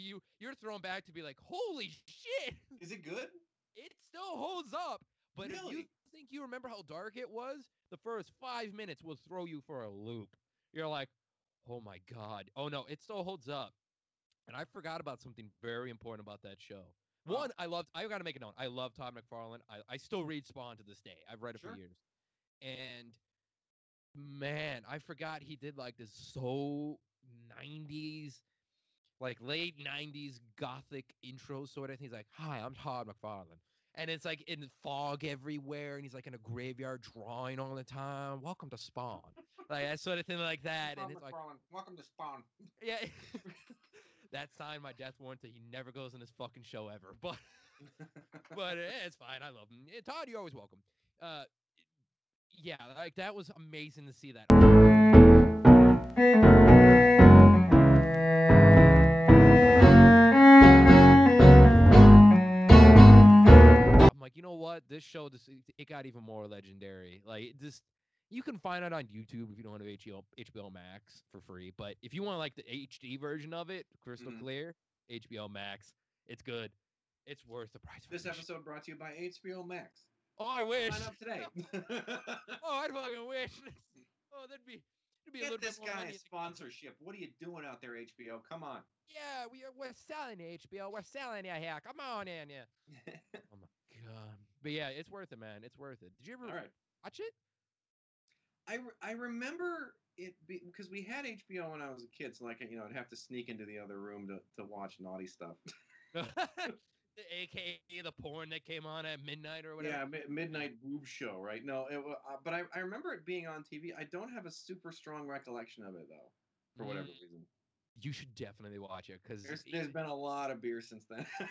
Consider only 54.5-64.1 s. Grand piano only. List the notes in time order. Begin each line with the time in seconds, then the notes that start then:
54.61 A1 A2 E3 A3 C#4 A4
55.13 E1 E2 E3 A3 C#4 A4
55.65 B1 B2 D#3 F#3 B3 F#4
56.43 F#1 F#2 D#3 F#3 B3 F#4
56.67 B1 B2 D#3 F#3 B3 F#4
57.18 F#1 F#2 D#3 F#3 B3 F#4
57.71 C#2 C#3 E3 G#3 E4
58.49 G#1 G#2 C#3 E3 G#3 E4
58.75 C#2 C#3 E3 G#3 E4
59.28 G#1 G#2 C#3 E3 G#3 E4
59.62 D#2
59.68 E2
59.75 F2
59.82 F#2 C#3 F#3 A#3 F#4
60.62 C#2 C#3 F#3 A#3 F#4
60.88 F#2 C#3 F#3 A#3 F#4
61.39 C#2 C#3 F#3 A#3 F#4
61.73 F1
61.78 F#1
61.86 G1
61.91 G#1 G#2 D#3 G#3 B3 F#4
62.69 D#1 D#2 D#3 G#3 B3 F#4
62.95 G#1 G#2 D#3 G#3 B3 F#4
63.46 D#1 D#2 D#3 G#3 B3 F#4
63.80 A1
63.87 A#1
63.93 B1
63.99 C2 C3 E3 G3 C4 G4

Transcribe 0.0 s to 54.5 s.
You you're thrown back to be like, holy shit! Is it good? It still holds up. But if you think you remember how dark it was, the first five minutes will throw you for a loop. You're like, oh my god. Oh no, it still holds up. And I forgot about something very important about that show. Oh. One, I loved. I got to make it known. I love Todd McFarlane. I, I still read Spawn to this day. I've read it Sure. for years. And man, I forgot he did like this so 90s, like late 90s gothic intro sort of thing. He's like, "Hi, I'm Todd McFarlane." and it's like in fog everywhere, and he's like in a graveyard drawing all the time. Welcome to Spawn, like that sort of thing like that, and it's like welcome to Spawn. yeah. that signed my death warrant that he never goes on this fucking show ever. But but eh, it's fine. I love him. Todd, you're always welcome. Uh, yeah, like that was amazing to see that.